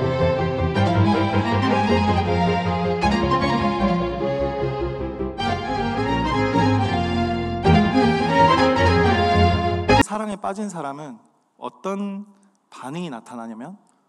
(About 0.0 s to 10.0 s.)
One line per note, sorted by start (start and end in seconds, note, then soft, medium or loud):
0.00 0.08 E2 medium
0.00 0.56 C3 medium
0.00 0.08 G4 medium
0.00 0.38 A4 loud
0.00 0.55 C5 medium
0.00 0.08 C5 medium
0.19 0.27 E2 medium
0.19 0.27 G4 medium
0.19 0.26 C5 medium
0.38 0.45 E2 medium
0.38 0.46 G4 medium
0.38 0.76 G4 medium
0.38 0.46 C5 medium
0.57 0.65 E2 medium
0.57 0.64 G4 medium
0.57 0.64 C5 medium
0.75 0.83 G2 loud
0.75 0.84 G3 loud
0.75 1.52 E4 loud
0.75 0.83 A#4 medium
0.75 0.83 C5 medium
0.75 0.80 G5 loud
0.85 1.04 F3 loud
0.85 0.93 F5 medium
0.94 1.02 G2 medium
0.94 1.02 A#4 medium
0.94 1.02 C5 medium
1.03 1.13 G#3 loud
1.03 1.14 G#5 medium
1.12 1.20 G2 medium
1.12 1.32 G3 loud
1.12 1.21 A#4 medium
1.12 1.21 C5 medium
1.12 1.33 G5 medium
1.31 1.39 G2 medium
1.31 1.36 G#3 loud
1.31 1.40 A#4 medium
1.31 1.40 C5 medium
1.31 1.43 G#5 medium
1.42 1.60 A#3 loud
1.42 1.52 A#5 loud
1.50 1.58 G2 medium
1.50 1.89 G4 medium
1.50 1.59 A#4 medium
1.50 1.59 C5 medium
1.61 1.70 C4 loud
1.61 1.65 C6 loud
1.69 1.77 G2 medium
1.69 1.89 G#3 loud
1.69 1.77 A#4 medium
1.69 1.77 C5 medium
1.69 1.89 G#5 loud
1.88 1.96 F2 loud
1.88 1.98 A#3 loud
1.88 1.96 G#4 medium
1.88 2.26 G#4 loud
1.88 1.96 C5 medium
1.88 1.98 A#5 loud
1.97 2.17 G#3 loud
1.97 2.16 G#5 medium
2.07 2.15 F2 medium
2.07 2.16 G#4 medium
2.07 2.16 C5 medium
2.15 2.27 G3 loud
2.15 2.19 G5 loud
2.25 2.34 F2 medium
2.25 2.82 F3 loud
2.25 2.35 G#4 medium
2.25 2.64 A#4 loud
2.25 2.35 C5 medium
2.25 2.82 F5 loud
2.45 2.53 F2 medium
2.45 2.53 G#4 medium
2.45 2.54 C5 medium
2.64 2.72 F2 medium
2.64 2.72 G#4 medium
2.64 3.03 G#4 medium
2.64 2.72 C5 medium
2.83 2.91 F2 medium
2.83 2.91 G#4 medium
2.83 2.91 C5 medium
3.02 3.10 C#2 medium
3.02 3.11 G#3 loud
3.02 3.10 F4 medium
3.02 4.18 F4 loud
3.02 3.10 C#5 medium
3.02 3.06 G#5 loud
3.11 3.20 A#3 loud
3.11 3.19 A#5 medium
3.21 3.29 C#2 medium
3.21 3.29 F4 medium
3.21 3.29 C#5 medium
3.30 3.35 C4 loud
3.30 3.34 C6 medium
3.40 3.48 C#2 medium
3.40 3.45 C#4 loud
3.40 3.48 F4 medium
3.40 3.48 C#5 medium
3.40 3.50 C#6 medium
3.50 3.55 A#3 loud
3.50 3.60 A#5 medium
3.60 3.68 C#2 medium
3.60 3.68 G#3 medium
3.60 3.68 F4 medium
3.60 3.68 C#5 medium
3.60 3.79 G#5 medium
3.79 3.88 A#1 medium
3.79 3.89 G3 loud
3.79 3.88 F4 medium
3.79 3.88 C#5 medium
3.79 3.83 G5 medium
3.88 3.98 F3 medium
3.88 3.96 F5 medium
3.99 4.07 A#1 medium
3.99 4.08 F4 medium
3.99 4.08 C#5 medium
4.08 4.18 C#3 medium
4.08 4.12 C#5 medium
4.18 4.27 C2 medium
4.18 4.59 C#3 medium
4.18 4.27 F4 medium
4.18 4.27 G#4 medium
4.18 5.20 G#4 medium
4.18 4.58 C#5 medium
4.40 4.48 C2 medium
4.40 4.48 F4 medium
4.40 4.48 G#4 medium
4.59 4.67 C2 medium
4.59 5.20 C3 medium
4.59 4.68 F4 medium
4.59 4.68 G#4 medium
4.59 5.18 C5 medium
4.79 4.88 C2 medium
4.79 4.87 F4 medium
4.79 4.87 G#4 medium
4.99 5.07 C2 medium
4.99 5.08 E4 medium
4.99 5.07 G4 medium
5.19 5.27 C2 medium
5.19 5.27 E4 medium
5.19 5.27 G4 medium
5.38 5.42 G1 loud
5.38 5.48 A#3 loud
5.38 5.48 G4 loud
5.38 5.48 G5 loud
5.38 5.43 G5 loud
5.48 5.56 F1 medium
5.48 5.67 G#3 medium
5.48 5.68 F4 medium
5.48 5.68 F5 medium
5.48 5.57 F5 medium
5.67 5.77 G#1 medium
5.67 5.71 C4 medium
5.67 5.77 G#4 loud
5.67 5.77 G#5 medium
5.76 5.84 G1 loud
5.76 5.96 A#3 medium
5.76 5.96 G4 loud
5.76 5.96 G5 medium
5.96 6.05 G#1 medium
5.96 6.06 C4 medium
5.96 6.05 G#4 medium
5.96 6.06 G#5 medium
5.96 6.00 G#5 medium
6.05 6.24 A#1 medium
6.05 6.24 C#4 medium
6.05 6.24 A#4 loud
6.05 6.24 A#5 medium
6.05 6.14 A#5 medium
6.23 6.33 C2 medium
6.23 6.28 D#4 medium
6.23 6.28 C5 loud
6.23 6.34 C6 medium
6.33 6.40 G#1 loud
6.33 6.52 C4 medium
6.33 6.52 G#4 loud
6.33 6.52 G#5 medium
6.33 6.41 G#5 medium
6.52 6.61 A#1 loud
6.52 6.57 C#4 loud
6.52 6.61 A#4 loud
6.52 6.62 A#5 loud
6.61 6.81 G#1 medium
6.61 6.81 C4 medium
6.61 6.81 G#4 loud
6.61 6.80 G#5 medium
6.61 6.69 G#5 medium
6.80 6.89 G1 medium
6.80 6.89 A#3 medium
6.80 6.90 G4 loud
6.80 6.90 G5 medium
6.80 6.85 G5 medium
6.89 7.45 F1 medium
6.89 7.45 A#3 medium
6.89 7.46 F4 medium
6.89 7.46 F5 medium
6.89 7.46 F5 loud
7.64 7.72 E2 loud
7.64 7.74 A#3 loud
7.64 7.68 G4 loud
7.64 7.73 G5 loud
7.64 7.69 G5 loud
7.74 7.93 G#3 loud
7.74 7.93 F4 loud
7.74 7.81 F5 medium
7.74 7.93 F5 loud
7.84 7.91 E2 medium
7.92 8.02 C4 loud
7.92 8.02 G#4 loud
7.92 8.02 G#5 loud
7.92 7.97 G#5 loud
8.01 8.10 E2 medium
8.01 8.09 A#3 medium
8.01 8.21 G4 loud
8.01 8.20 G5 loud
8.01 8.21 G5 medium
8.20 8.28 E2 loud
8.20 8.24 C4 loud
8.20 8.30 G#4 loud
8.20 8.30 G#5 loud
8.29 8.48 C#4 loud
8.29 8.49 A#4 loud
8.29 8.48 A#5 loud
8.40 8.47 E2 medium
8.47 8.58 E4 loud
8.47 8.53 C5 loud
8.47 8.51 C6 loud
8.47 8.59 C6 loud
8.57 8.66 E2 medium
8.57 8.76 C4 loud
8.57 8.66 G#4 loud
8.57 8.65 G#5 loud
8.57 8.66 G#5 loud
8.76 8.84 F2 loud
8.76 8.86 C#4 loud
8.76 8.86 A#4 loud
8.76 8.80 A#5 loud
8.76 8.86 A#5 loud
8.85 9.04 C4 loud
8.85 9.05 G#4 loud
8.85 8.93 G#5 loud
8.85 8.94 G#5 loud
8.95 9.03 F2 medium
9.04 9.08 A#3 loud
9.04 9.15 G4 loud
9.04 9.08 G5 loud
9.04 9.14 G5 loud
9.12 9.21 F2 medium
9.12 9.69 G#3 loud
9.12 9.71 F4 loud
9.12 9.69 F5 loud
9.33 9.40 F2 loud
9.51 9.59 F2 medium
9.70 9.77 F2 medium
9.88 9.96 G#1 loud
9.88 9.93 C4 loud
9.88 9.93 G#4 loud
9.88 9.98 G#5 loud
9.88 9.93 G#5 loud
9.98 10.02 A#5 loud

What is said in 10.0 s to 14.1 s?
사랑에 빠진 사람은 어떤 반응이 나타나냐면